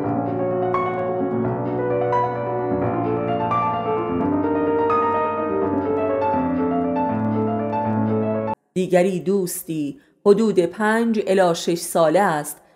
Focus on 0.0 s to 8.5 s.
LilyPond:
\new Staff \with { instrumentName = "Grand piano" } { \time 6/8 \key fis \phrygian \tempo 4. = 85 << { r4. cis'''8 r4 | r4. b''8 r4 | \key d \minor r4. d'''8 r4 | r4. ees'''8 r4 |
r4 r16 a''16 r4 r16 a''16 | r4 r16 a''16 r4 r16 a''16 | } \\ { ais,,16 cis'16 fis'16 cis''16 fis'16 fis''8 fis''16 cis''16 fis'16 cis'16 ais,16 | b,,16 d'16 fis'16 b'16 d''16 fis''8 fis''16 d''16 fis'16 d'16 fis,16 | bes,,16 f'16 a'16 d''16 f''16 a''8 a''16 f''16 a'16 f'16 f,16 | g,16 ees'16 bes'16 ees''16 bes'16 bes''8 bes''16 ees''16 bes'16 ees'16 g16 |
g,16 cis'16 a'16 e''16 cis''8 f,16 d'16 a'16 f''16 d''8 | a,16 d'16 a'16 f''16 d''8 a,16 cis'16 a'16 e''16 cis''8 | } >> }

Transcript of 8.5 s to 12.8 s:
دیگری دوستی حدود پنج الی شش ساله است